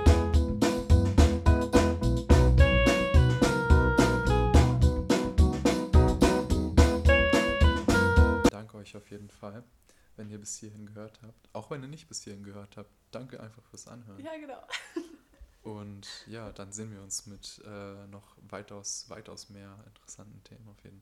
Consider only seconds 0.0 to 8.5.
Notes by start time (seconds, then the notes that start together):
Already playing: G#4
0.06 E2 G#3 B3 E4 B4, kick, snare, closed hi-hat, tambourine
0.34 G#3 B3 E4 B4, kick, closed hi-hat, tambourine
0.48 G#2
0.61 G#3 B3 E4 B4, snare, closed hi-hat, tambourine
0.77 muted upright bass stroke
0.89 F#2 G#3 B3 E4 B4, kick, closed hi-hat, tambourine
1.04 snare
1.18 E2 G#3 B3 E4 B4, kick, snare, closed hi-hat, tambourine
1.46 G#2 G#3 B3 E4 B4, kick, closed hi-hat, tambourine
1.61 closed hi-hat
1.73 E2 G#3 B3 E4 B4, snare, closed hi-hat, tambourine
2.01 A#1 G#3 B3 E4 B4, closed hi-hat, tambourine
2.16 closed hi-hat
2.29 B1 F#3 B3 D#4 B4, kick, snare, closed hi-hat, tambourine
2.57 F#3 B3 D#4 B4 C#5, kick, closed hi-hat, tambourine
2.72 A#1
2.86 F#3 B3 D#4 B4, snare, closed hi-hat, tambourine
2.99 muted upright bass stroke
3.14 B1 F#3 B3 D#4 F#4 B4, kick, closed hi-hat, tambourine
3.29 snare
3.41 C#2 F#3 B3 D#4 A#4 B4, snare, closed hi-hat, tambourine
3.70 B1 F#3 B3 D#4 B4, kick, closed hi-hat, tambourine
3.97 A#1 F#3 B3 D#4 B4, snare, closed hi-hat, tambourine
4.25 A#1 F#3 B3 D#4 B4, closed hi-hat, tambourine
4.29 G#4
4.54 B1 F#3 B3 D#4 B4, kick, snare, closed hi-hat, tambourine
4.82 F#3 B3 D#4 B4, kick, closed hi-hat, tambourine
4.96 D#2
5.09 F#3 B3 D#4 B4, snare, closed hi-hat, tambourine
5.23 muted upright bass stroke
5.38 C#2 F#3 B3 D#4 F#4, kick, closed hi-hat, tambourine
5.52 snare
5.65 F#3 B3 D#4 B4, snare, closed hi-hat, tambourine
5.93 B1 F#3 B3 D#4 G#4, kick, closed hi-hat, tambourine
6.07 D#2, closed hi-hat
6.21 D2 F#3 B3 D#4 B4, snare, closed hi-hat, tambourine
6.50 D#2 F#3 B3 D#4 G#4, closed hi-hat, tambourine
6.78 E2 G#3 B3 E4 B4, kick, snare, closed hi-hat, tambourine
7.05 G#3 B3 E4 B4 C#5, kick, closed hi-hat, tambourine
7.18 D#2
7.32 G#3 B3 E4 B4, snare, closed hi-hat, tambourine
7.47 muted upright bass stroke
7.60 E2 G#3 B3 E4 B4, kick, closed hi-hat, tambourine
7.75 snare
7.88 F#2 G#3 B3 E4 B4, snare, closed hi-hat, tambourine
7.93 A#4
8.16 E2 G#3 B3 E4 B4, kick, closed hi-hat, tambourine
8.44 D#2, snare, closed hi-hat, tambourine